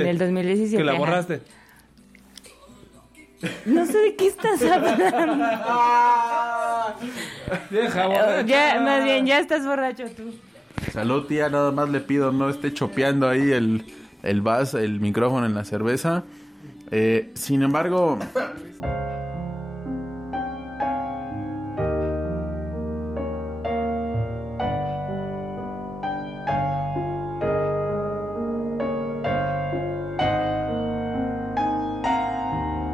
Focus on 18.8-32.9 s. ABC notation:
X:1
M:3/4
L:1/8
Q:1/4=64
K:Dblyd
V:1 name="Grand piano"
[cdf]3 g [dfa]2 | [GBe]3 d [Bdf]2 | [=B=d^f]3 g [_d=fa]2 | [ABe]3 d [cdf]2 |
[ce_g]3 a [fgb]2 |]
V:2 name="Grand piano"
D,, F, C D C A,, | E,, F, B, D B, B,, | G,,, G, =B, =D G,,, [_DF] | G,,, A, B, D G,,, [DF] |
A,,, B, C E C E,, |]